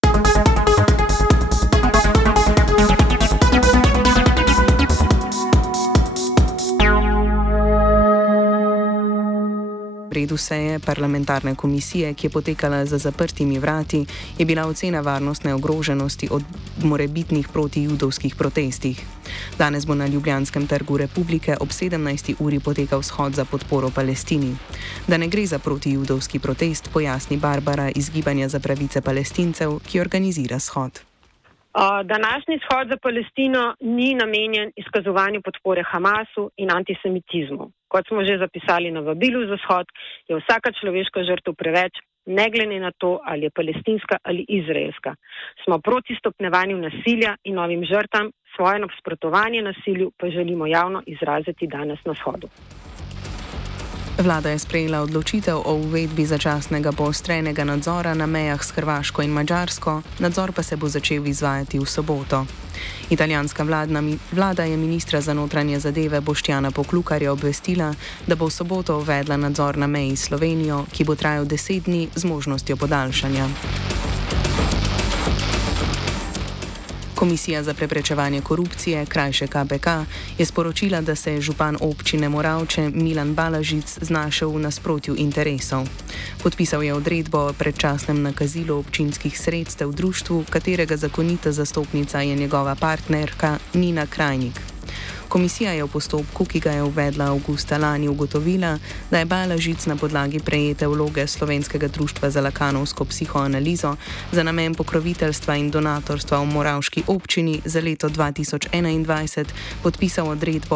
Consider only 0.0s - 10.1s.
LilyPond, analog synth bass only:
\new Staff \with { instrumentName = "Analog synth bass" } { \clef bass \time 4/4 \key gis \minor \tempo 4 = 142 r16 gis,,16 gis,,16 gis,,16 r16 gis,,16 gis,,16 gis,16 r16 gis,,16 gis,,16 gis,,16 r16 b,,16 b,,16 b,,16 | r16 gis,,16 gis,,16 gis,,16 r16 gis,,16 gis,,16 a,,16 r16 fis,,16 fis,,16 fis,,16 r16 gis,,16 gis,,16 gis,,16 | r16 b,,16 b,,16 b,,16 r16 b,,16 b,,16 fis,,16 r16 b,,16 b,,16 b,,16 r16 dis,16 dis,16 dis,16 | r1 |
gis,,2. r4 | r1 | }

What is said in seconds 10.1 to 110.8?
redu seje parlamentarne komisije, ki je potekala za zaprtimi vrati, je bila ocena varnostne ogroženosti od morebitnih protijudovskih protestih. Danes bo na Ljubljanskem trgu Republike ob 17. uri potekal shod za podporo Palestini. Da ne gre za protijudovski protest, pojasni Barbara iz Gibanja za pravice palestincev, ki organizira shod. Današnji shod za Palestino ni namenjen izkazovanju podpore Hamasu in antisemitizmu. Kot smo že zapisali na vabilu za shod, je vsaka človeška žrtev preveč, ne glede na to, ali je palestinska ali izraelska. Smo proti stopnevanju nasilja in novim žrtam, svoje nasprotovanje nasilju pa želimo javno izraziti danes na shodu. Vlada je sprejela odločitev o uvedbi začasnega poostrenega nadzora na mejah s Hrvaško in Mačarsko, nadzor pa se bo začel izvajati v soboto. Italijanska vladna, vlada je ministra za notranje zadeve Boštjana Poklukarja obvestila, da bo v soboto uvedla nadzor na meji s Slovenijo, ki bo trajal deset dni z možnostjo podaljšanja. Komisija za preprečevanje korupcije, krajše KPK, je sporočila, da se je župan občine Moravče Milan Balažic znašel v nasprotju interesov. Podpisal je odredbo o predčasnem nakazilu občinskih sredstev v društvu, katerega zakonita zastopnica je njegova partnerka Nina Krajnik. Komisija je v postopku, ki ga je uvedla avgusta lani, ugotovila, da je Balažic na podlagi prejete vloge Slovenskega društva za lakanovsko psihoanalizo za namen pokroviteljstva in donatorstva v Moravški občini za leto 2021 podpisal odredbo